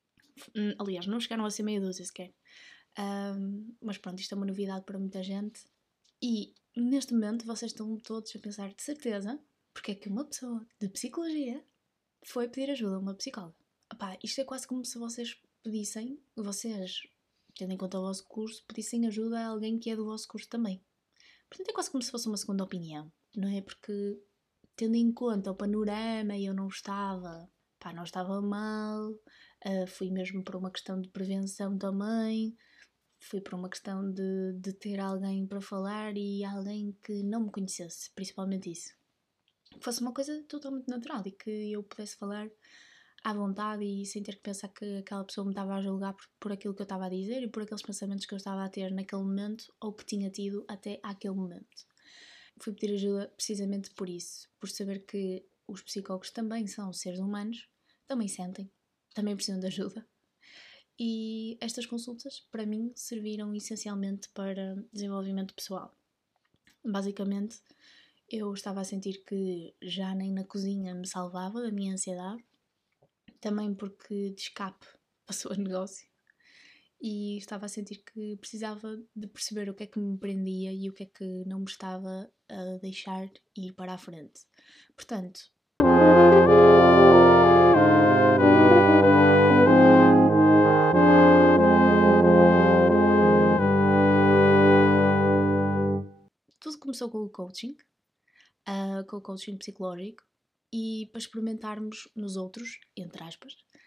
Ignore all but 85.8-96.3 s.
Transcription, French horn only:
\new Staff \with { instrumentName = "French horn" } { \time 4/4 \key f \dorian \tempo 4 = 93 c'16 ees'16 f'16 g'16 aes'8 f'16 g'16 f'4 ees'8. r16 | d'16 ees'16 f'16 ees'16 d'8. b16 c'4 ees'8 r8 | d'4 c'8 aes16 g16 f4 aes4 | g2.~ g8 r8 | }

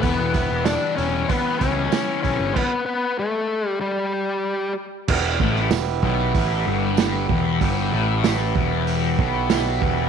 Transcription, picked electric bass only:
\new Staff \with { instrumentName = "Picked electric bass" } { \clef bass \time 4/4 \key e \dorian \tempo 4 = 95 e,,16 e,,8 e,,8 r16 e,,8 r8 cis,8 r8 b,,16 g,,16 | r1 | \key e \minor e,,8 a,,8 e,,8 b,,8 a,,8 g,,4 e,,8 | g,,8 a,,4 e,,4 b,,4 e,,8 | }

